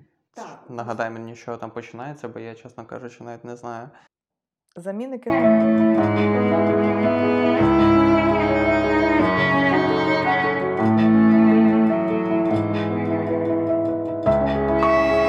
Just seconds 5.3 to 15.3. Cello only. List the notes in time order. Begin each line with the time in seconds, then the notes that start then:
Already playing: C#4
5.43 A3
5.97 G#3
6.77 G#3
7.03 B3
7.59 E4
8.40 D#4
9.19 C#4
9.73 D#4
10.27 C#4
10.82 A3
11.91 F#3
12.50 E3
14.27 C#4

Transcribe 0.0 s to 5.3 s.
так. нагадай мені, що там починається, бо я, чесно кажучи, навіть не знаю. Замінники